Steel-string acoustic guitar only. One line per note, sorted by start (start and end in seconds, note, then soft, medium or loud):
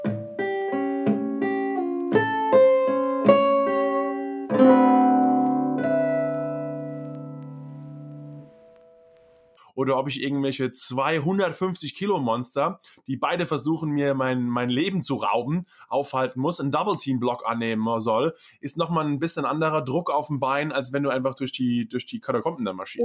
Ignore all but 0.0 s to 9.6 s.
0.04 0.65 A2 medium
0.39 1.40 G4 medium
0.72 2.86 C#4 soft
1.06 1.69 A3 medium
1.42 1.78 G4 soft
1.78 2.13 F4 loud
2.12 2.79 A2 medium
2.12 2.51 A4 loud
2.52 3.27 C5 loud
2.87 4.44 C#4 soft
3.25 3.98 A3 medium
3.25 4.08 C#5 loud
3.66 4.44 G4 soft
4.50 8.38 D2 medium
4.54 8.43 D3 medium
4.59 8.47 C4 medium
4.64 5.78 F#4 medium
4.69 5.78 B4 medium
5.78 9.57 B4 medium
5.83 9.57 E5 medium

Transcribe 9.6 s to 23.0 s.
oder ob ich irgendwelche 250 Kilo Monster, die beide versuchen, mir mein, mein Leben zu rauben, aufhalten muss, einen Double-Team-Block annehmen soll, ist nochmal ein bisschen anderer Druck auf dem Bein, als wenn du einfach durch die, durch die Katakomben dann marschierst.